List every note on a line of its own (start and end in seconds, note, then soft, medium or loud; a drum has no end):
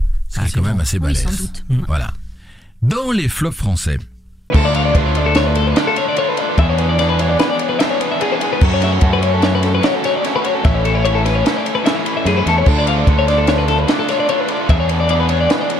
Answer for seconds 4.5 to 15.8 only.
4.50 4.93 D3 medium
4.50 6.58 A3 medium
4.54 4.93 D2 loud
4.54 4.76 A3 loud
4.54 4.76 D4 medium
4.54 4.73 F4 loud
4.54 4.65 A4 medium
4.54 kick loud
4.54 crash loud
4.65 4.75 D5 medium
4.74 4.94 A3 medium
4.74 4.96 D4 medium
4.74 4.96 F4 medium
4.74 4.85 F5 medium
4.74 ride medium
4.85 4.96 D5 medium
4.94 5.73 D2 medium
4.94 5.35 D3 medium
4.94 5.17 A3 medium
4.94 5.16 D4 medium
4.94 5.13 F4 medium
4.94 5.06 B4 medium
4.94 kick loud
4.94 ride loud
5.06 5.17 C#5 medium
5.15 5.75 A3 medium
5.15 5.77 D4 medium
5.15 5.77 F4 medium
5.15 5.26 D5 medium
5.15 ride medium
5.26 5.36 A4 medium
5.35 5.47 C#5 medium
5.35 snare loud
5.35 ride loud
5.47 5.56 B4 medium
5.55 5.67 A4 medium
5.55 ride medium
5.67 5.77 B4 medium
5.75 6.15 D3 loud
5.75 5.97 A3 loud
5.75 5.96 D4 loud
5.75 5.94 F4 loud
5.75 5.87 D5 medium
5.75 snare loud
5.75 ride loud
5.87 5.97 A4 medium
5.96 6.16 A3 medium
5.96 6.17 D4 medium
5.96 6.18 F4 medium
5.96 6.08 C#5 medium
5.96 ride medium
6.09 6.18 D5 medium
6.16 6.56 D3 medium
6.16 6.40 A3 loud
6.16 6.39 D4 loud
6.16 6.37 F4 loud
6.16 6.29 C#5 medium
6.16 ride loud
6.29 6.39 B4 medium
6.37 6.58 D4 medium
6.37 6.57 F4 medium
6.37 6.49 D5 medium
6.37 ride medium
6.41 6.59 A3 medium
6.49 6.59 B4 medium
6.58 7.36 E2 loud
6.58 6.99 E3 loud
6.58 6.80 B3 loud
6.58 6.79 D4 medium
6.58 6.77 G#4 loud
6.58 6.69 E5 medium
6.58 kick loud
6.58 ride loud
6.69 6.79 C#5 medium
6.78 6.99 B3 medium
6.78 7.00 D4 medium
6.78 7.01 G#4 medium
6.78 6.89 B4 medium
6.78 ride medium
6.89 6.98 D5 medium
6.99 7.79 E3 medium
6.99 7.22 B3 medium
6.99 7.20 D4 medium
6.99 7.19 G#4 medium
6.99 7.09 D5 medium
6.99 snare soft
6.99 ride loud
7.09 7.19 B4 medium
7.19 7.81 D4 medium
7.19 7.82 G#4 medium
7.19 7.29 C#5 medium
7.19 ride medium
7.23 7.80 B3 medium
7.29 7.39 D5 medium
7.39 7.49 B4 medium
7.39 snare loud
7.39 ride medium
7.49 7.59 D5 medium
7.59 7.69 C#5 medium
7.59 ride medium
7.69 7.79 B4 medium
7.79 8.20 E3 loud
7.79 8.03 B3 medium
7.79 8.01 D4 loud
7.79 7.90 E5 medium
7.79 snare loud
7.79 ride loud
7.83 7.99 G#4 loud
7.90 8.01 C#5 medium
8.00 8.20 B3 medium
8.00 8.20 D4 medium
8.00 8.22 G#4 medium
8.00 8.11 B4 medium
8.00 ride medium
8.12 8.21 E5 medium
8.20 8.61 E3 loud
8.20 8.42 B3 loud
8.20 8.42 D4 loud
8.20 8.32 G#4 loud
8.20 8.40 G#4 loud
8.20 ride loud
8.32 8.42 B4 medium
8.41 8.61 B3 medium
8.41 8.61 D4 medium
8.41 8.60 G#4 medium
8.41 8.52 G#4 medium
8.41 ride medium
8.53 8.63 B4 medium
8.61 9.00 F#2 loud
8.61 9.00 F#3 medium
8.61 8.84 A3 loud
8.61 8.83 C#4 loud
8.61 8.80 F#4 loud
8.61 8.72 A4 medium
8.61 kick loud
8.61 crash loud
8.74 8.83 C#5 medium
8.81 9.02 A3 medium
8.81 9.03 C#4 medium
8.81 9.03 F#4 medium
8.81 8.92 E5 medium
8.81 snare soft
8.81 ride medium
8.92 9.03 C#5 medium
9.01 9.79 F#2 loud
9.01 9.42 F#3 medium
9.01 9.24 A3 medium
9.01 9.23 C#4 medium
9.01 9.20 F#4 medium
9.01 9.13 A4 medium
9.01 kick loud
9.01 ride loud
9.13 9.23 B4 medium
9.22 9.83 A3 medium
9.22 9.82 C#4 medium
9.22 9.84 F#4 medium
9.22 9.34 C#5 medium
9.22 ride medium
9.34 9.43 A4 medium
9.42 9.53 C#5 medium
9.42 snare loud
9.42 ride medium
9.55 9.65 B4 medium
9.63 9.74 A4 medium
9.63 snare soft
9.63 ride medium
9.75 9.84 B4 medium
9.81 10.22 F#3 loud
9.81 10.06 A3 loud
9.81 10.04 C#4 loud
9.81 10.02 F#4 loud
9.81 9.95 C#5 loud
9.81 snare loud
9.81 ride loud
9.95 10.04 A4 medium
10.03 10.24 A3 medium
10.03 10.25 C#4 medium
10.03 10.26 F#4 medium
10.03 10.15 C#5 medium
10.03 snare soft
10.03 ride medium
10.15 10.25 D5 medium
10.23 10.63 F#3 medium
10.23 10.46 A3 loud
10.23 10.44 C#4 loud
10.23 10.34 C#5 medium
10.23 snare soft
10.23 ride loud
10.27 10.42 F#4 loud
10.36 10.45 B4 medium
10.43 10.65 A3 medium
10.43 10.64 C#4 medium
10.43 10.63 F#4 medium
10.43 10.55 C#5 medium
10.43 ride medium
10.55 10.64 A4 medium
10.64 11.42 A1 loud
10.64 11.05 A2 loud
10.64 11.02 E3 loud
10.64 10.86 A3 loud
10.64 10.84 C#4 loud
10.64 10.82 E4 loud
10.64 10.75 E5 loud
10.64 kick loud
10.64 ride loud
10.75 10.85 C#5 medium
10.83 11.04 A3 medium
10.83 11.04 C#4 medium
10.83 11.05 E4 medium
10.83 10.95 A4 medium
10.83 ride medium
10.95 11.04 C#5 medium
11.04 11.45 E3 medium
11.04 11.27 A3 medium
11.04 11.24 C#4 medium
11.04 11.23 E4 medium
11.04 11.15 C#5 medium
11.04 ride loud
11.15 11.25 A4 medium
11.24 11.84 A3 medium
11.24 11.84 C#4 medium
11.24 11.85 E4 medium
11.24 11.35 B4 medium
11.24 snare soft
11.24 ride medium
11.35 11.45 C#5 medium
11.45 11.56 B4 medium
11.45 snare loud
11.45 ride loud
11.56 11.66 D5 medium
11.66 11.75 C#5 medium
11.66 ride medium
11.75 11.85 B4 medium
11.83 12.23 A2 medium
11.83 12.25 E3 loud
11.83 12.06 A3 loud
11.83 12.05 C#4 loud
11.83 12.04 E4 loud
11.83 11.96 E5 medium
11.83 snare loud
11.83 ride loud
11.96 12.05 C#5 medium
12.05 12.25 A3 medium
12.05 12.26 C#4 medium
12.05 12.26 E4 medium
12.05 12.16 B4 medium
12.05 ride medium
12.17 12.27 E5 medium
12.25 12.44 F#2 medium
12.25 12.65 A2 loud
12.25 12.65 E3 loud
12.25 12.48 A3 medium
12.25 12.46 C#4 loud
12.25 12.44 E4 loud
12.25 12.37 G#4 medium
12.25 snare soft
12.25 ride loud
12.37 12.47 B4 medium
12.46 12.65 E2 medium
12.46 12.66 A3 medium
12.46 12.66 C#4 medium
12.46 12.65 E4 medium
12.46 12.58 A4 medium
12.46 snare soft
12.46 ride medium
12.58 12.68 C#5 medium
12.66 13.05 D2 loud
12.66 13.05 D3 loud
12.66 12.88 A3 loud
12.66 12.87 D4 loud
12.66 12.84 F4 loud
12.66 12.78 A4 loud
12.66 kick loud
12.66 crash loud
12.79 12.88 D5 medium
12.85 13.09 D4 medium
12.85 13.09 F4 medium
12.85 12.98 F5 medium
12.85 ride medium
12.89 13.07 A3 medium
12.98 13.08 D5 medium
13.07 13.84 D2 loud
13.07 13.48 D3 medium
13.07 13.28 A3 medium
13.07 13.28 D4 medium
13.07 13.25 F4 medium
13.07 13.18 B4 medium
13.07 kick loud
13.07 ride loud
13.19 13.28 C#5 medium
13.26 13.87 A3 medium
13.26 13.89 D4 medium
13.26 13.89 F4 medium
13.26 13.38 D5 medium
13.26 snare soft
13.26 ride medium
13.38 13.48 A4 medium
13.47 13.58 C#5 medium
13.47 snare loud
13.47 ride loud
13.58 13.68 B4 medium
13.68 13.78 A4 medium
13.68 snare soft
13.68 ride medium
13.78 13.89 B4 medium
13.87 14.27 D3 loud
13.87 14.10 A3 loud
13.87 14.09 D4 loud
13.87 14.07 F4 medium
13.87 13.99 D5 medium
13.87 snare loud
13.87 ride loud
13.99 14.09 A4 medium
14.08 14.28 A3 medium
14.08 14.29 D4 medium
14.08 14.30 F4 medium
14.08 14.19 C#5 medium
14.08 snare soft
14.08 ride medium
14.20 14.29 D5 medium
14.28 14.68 D3 medium
14.28 14.51 A3 loud
14.28 14.49 D4 loud
14.28 14.48 F4 loud
14.28 14.40 C#5 medium
14.28 ride loud
14.40 14.51 B4 medium
14.48 14.69 A3 medium
14.48 14.69 D4 medium
14.48 14.68 F4 medium
14.48 14.60 D5 medium
14.48 ride medium
14.60 14.70 B4 medium
14.68 15.46 E2 loud
14.68 15.09 E3 loud
14.68 14.91 B3 medium
14.68 14.90 D4 loud
14.68 14.88 G#4 loud
14.68 14.79 E5 loud
14.68 kick loud
14.68 ride loud
14.80 14.91 C#5 medium
14.89 15.10 B3 medium
14.89 15.11 D4 medium
14.89 15.12 G#4 medium
14.89 15.00 B4 medium
14.89 ride medium
15.00 15.09 D5 medium
15.09 15.79 E3 medium
15.09 15.32 B3 medium
15.09 15.30 D4 medium
15.09 15.19 D5 medium
15.09 ride loud
15.13 15.29 G#4 medium
15.20 15.29 B4 medium
15.29 15.79 D4 medium
15.29 15.79 G#4 medium
15.29 15.40 C#5 medium
15.29 ride medium
15.33 15.79 B3 medium
15.41 15.50 D5 medium
15.50 15.61 B4 medium
15.50 snare loud
15.50 ride medium
15.61 15.70 D5 medium
15.70 15.79 C#5 medium
15.70 ride medium